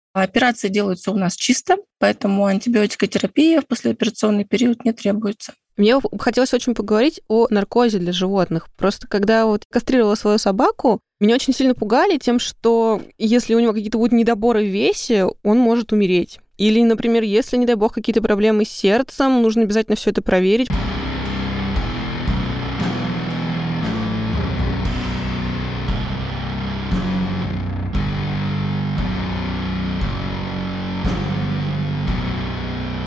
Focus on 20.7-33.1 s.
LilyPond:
<<
  \new Staff \with { instrumentName = "Distorted electric guitar" } { \clef bass \time 4/4 \key b \minor \tempo 4 = 58 <c, g, c>4 <e, b, e>8 <b,, fis, b,>8 <e, b, e>4 <a, e a>8 <b,, fis, b,>8 | <b,, fis, b,>4 <c, g, c>4 <fis, cis fis>8 <b,, fis,>8 <g, d g>4 | <b,, fis, b,>4 <fis, cis fis>4 <g, d g>4 <b,, fis, b,>4 | }
  \new Staff \with { instrumentName = "Distorted electric guitar" } { \clef bass \time 4/4 \key b \minor <c, g, c>4 <e, b, e>8 <b,, fis, b,>8 <e, b, e>4 <a, e a>8 <b,, fis, b,>8 | <b,, fis, b,>4 <c, g, c>4 <fis, cis fis>8 <b,, fis,>8 <g, d g>4 | <b,, fis, b,>4 <fis, cis fis>4 <g, d g>4 <b,, fis, b,>4 | }
  \new Staff \with { instrumentName = "Picked electric bass" } { \clef bass \time 4/4 \key b \minor c,,4 e,,8 b,,,8 e,,4 a,,8 b,,,8 | b,,,4 c,,4 fis,,8 b,,,8 g,,4 | b,,,4 fis,,4 g,,4 b,,,4 | }
  \new DrumStaff \with { instrumentName = "Drums" } \drummode { \time 4/4 <cymc bd>8 cymc8 <cymc bd>8 <cymc bd sn>8 <cymc sn>8 cymc8 sn8 toml16 tomfh16 | <cymc bd>4 <cymc bd>4 <cymc bd sn>4 <cymc bd>4 | <cymc bd>4 <cymc bd>4 <cymc bd sn>4 <cymc bd>4 | }
>>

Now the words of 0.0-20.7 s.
А операции делаются у нас чисто, поэтому антибиотикотерапия в послеоперационный период не требуется. Мне хотелось очень поговорить о наркозе для животных. Просто когда вот кастрировала свою собаку, меня очень сильно пугали тем, что если у него какие-то будут недоборы в весе, он может умереть. Или, например, если, не дай бог, какие-то проблемы с сердцем, нужно обязательно все это проверить,